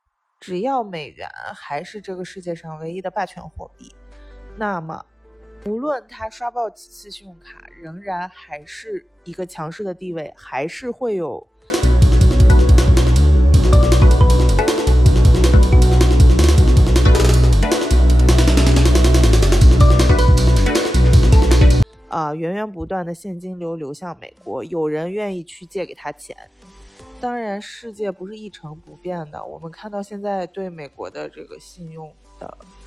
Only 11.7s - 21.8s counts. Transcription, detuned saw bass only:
11.83 B1
12.21 B1
12.69 B1
13.16 D2
13.35 B1
13.44 D2
13.54 B1
14.49 F#1
14.87 B1
15.25 B1
15.73 B1
16.39 D2
16.58 B1
17.53 F#1
17.91 B1
18.29 B1
18.76 B1
19.24 A1
19.43 F#1
19.61 B1
20.56 F#1
20.94 B1
21.33 B1

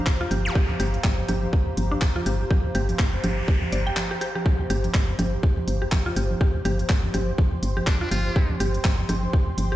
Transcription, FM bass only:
0.31 G1
0.80 G1
1.04 G1
1.29 G1
1.77 G1
2.26 G1
2.75 G1
2.99 G1
3.24 G1
3.72 G1
4.70 G1
4.94 G1
5.19 G1
5.68 G1
6.16 G1
6.65 G1
6.90 G1
7.14 G1
7.63 G1
8.11 G1
8.60 G1
8.85 G1
9.09 G1
9.58 G1

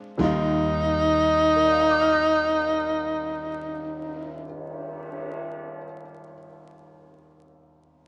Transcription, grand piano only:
Already playing: G#3 C4 D4 F4
0.18 D#2 D#3 G3 D#4 F4
1.56 A#4
1.64 D5
1.72 F5
1.80 A#5
1.90 D6
2.01 F6
2.13 A#6

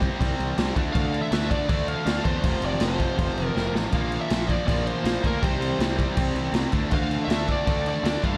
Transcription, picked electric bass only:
0.21 C2
0.40 C2
0.58 C2
0.76 D2
0.95 D2
1.32 D2
1.69 D2
2.06 D2
2.26 E2
2.44 F1
2.62 F1
2.81 F1
3.18 F1
3.36 F1
3.56 F1
3.74 A1
3.93 A#1
4.31 A#1
4.68 A#1
5.04 A#1
5.24 D2
5.43 C2
5.59 C2
5.79 C2
6.17 C2
6.35 C2
6.52 C2
6.73 D2
6.92 D2
7.28 D2
7.67 D2
8.03 D2
8.24 G2

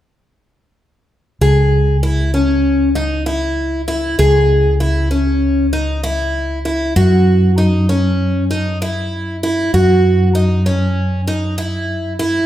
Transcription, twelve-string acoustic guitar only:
1.41 G#4
2.03 E4
2.34 C#4
2.95 D#4
3.26 E4
3.88 E4
4.19 G#4
4.80 E4
5.11 C#4
5.73 D#4
6.04 E4
6.65 E4
6.96 F#4
7.58 D#4
7.89 C#4
8.51 D#4
8.82 E4
9.43 E4
9.74 F#4
10.35 D#4
10.66 C#4
11.28 D#4
11.58 E4
12.19 E4

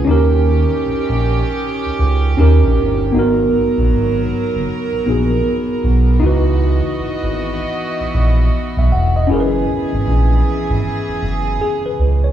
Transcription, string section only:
0.06 D#3 C#4 G4
2.37 D#3
3.13 F#3 B3 A#4
6.22 E3 F#4 D#5
9.29 E3 G#4

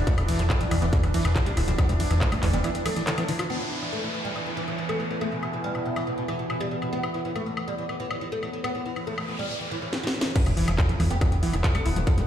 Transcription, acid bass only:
0.07 E3
0.28 E3
0.39 F3
0.50 E3
0.61 E3
0.71 E3
0.82 B3
0.93 E3
1.14 E3
1.25 D3
1.36 E3
1.46 G3
1.57 E4
1.68 F3
1.78 E3
1.89 G3
2.00 E3
2.11 E3
2.21 E3
2.32 G3
2.43 E3
2.53 B3
2.64 E3
2.86 E3
2.96 E3
3.07 D3
3.18 E3
3.28 D3
3.39 F4
10.36 E3
10.57 E3
10.68 F3
10.78 E3
10.89 E3
11.00 E3
11.11 B3
11.21 E3
11.43 E3
11.53 D3
11.64 E3
11.75 G3
11.86 E4
11.96 F3
12.07 E3
12.18 G3

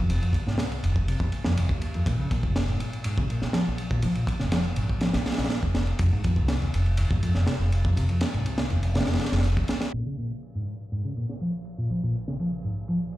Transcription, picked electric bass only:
0.10 C3
0.22 F2
0.47 G#2
0.58 C3
0.83 D#2
1.08 C3
1.46 F2
1.58 D#2
1.95 F2
2.07 A#2
2.19 C#3
2.31 A#2
2.69 G#2
3.05 G#2
3.18 C#3
3.30 A#2
3.54 F3
3.91 A#2
4.03 F3
4.16 A#2
4.40 C#3
4.52 F3
4.76 G#2
5.01 F3
6.00 F2
6.13 G#2
6.25 F2
6.62 D#2
6.98 D#2
7.11 G#2
7.23 F2
7.47 C3
7.85 F2
7.96 C3
8.09 F2
8.34 G#2
8.46 C3
8.70 D#2
8.95 C3
9.93 A#2
10.06 C#3
10.18 A#2
10.55 G#2
10.92 G#2
11.05 C#3
11.17 A#2
11.41 F3
11.78 A#2
11.91 F3
12.03 A#2
12.28 C#3
12.40 F3
12.64 G#2
12.89 F3

